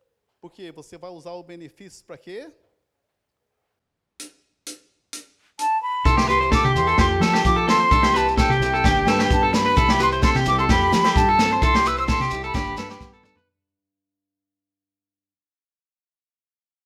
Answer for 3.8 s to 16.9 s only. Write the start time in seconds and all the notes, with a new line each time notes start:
4.20 closed hi-hat
4.66 closed hi-hat
5.13 closed hi-hat
5.59 A5, closed hi-hat
5.82 B5
6.05 C2 C3 E4 A4 C6, kick, shekere
6.17 G4, snare, shekere
6.29 G4 B4 C6, shekere
6.41 C5, shekere
6.52 D3 A4 D6, kick, snare, shekere
6.64 C3 G4, shekere
6.75 E2 E3 C6, shekere
6.87 A4, shekere
6.98 F2 F3 G4 A4 C6, kick, snare, shekere
7.20 F3 A4 A5, snare, shekere
7.33 G4, snare
7.45 F3 F4 D6, kick, shekere
7.56 A4
7.68 C4 A4 C6, snare, shekere
7.80 C5
7.91 C2 C3 D4 A4, kick, shekere
8.03 E4 G4, snare, shekere
8.14 G4 B4 A5, shekere
8.28 shekere
8.37 C4 A4 G5, kick, snare, shekere
8.49 C3 G4, shekere
8.60 C2 G3 E4, shekere
8.74 A4, shekere
8.84 G1 G2 D4 G4, kick, snare, shekere
9.06 G2 A4 B4, snare, shekere
9.19 G4, snare
9.30 G2 B3 A5, kick, shekere
9.43 A4
9.53 G3 D4 B5, muted clean electric guitar stroke, snare, shekere
9.66 B4
9.76 C2 C3 E4 A4, kick, shekere
9.89 G4, snare, shekere
10.00 G4 B4 C6, shekere
10.12 C5, shekere
10.22 C4 A4 C6, kick, snare, shekere
10.35 C3 G4, snare, shekere
10.45 C2 G3 E4 D6, shekere
10.58 A4 C6, shekere
10.69 F2 F3 G4 A4 B5, kick, snare, shekere
10.92 F3 G4, snare, shekere
11.04 G4 A4, snare
11.16 G2 A5, muted nylon-string guitar stroke, kick, shekere
11.28 F4 A4
11.39 C4 A4, snare, shekere
11.53 C5
11.62 C2 C3 E4 A4 C6, kick, shekere
11.75 G4, snare, shekere
11.86 G4 B4 E6, shekere
11.97 C5 E6, shekere
12.08 A4 C6, muted nylon-string guitar stroke, kick, snare, shekere
12.20 C3 G4, snare, shekere
12.31 C2 G3 E4, shekere
12.43 A4 B5, shekere
12.54 G1 G2 D4 G4, kick, snare, shekere
12.77 G2 A4 B4, snare, shekere
12.90 G4, snare, shekere
13.00 G2 B3, kick, snare, shekere
13.13 A4, shekere
13.23 D4 A4, muted nylon-string guitar stroke, mid tom, shekere
13.35 B4, floor tom, shekere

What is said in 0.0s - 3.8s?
Porque você vai usar o benefício para quê?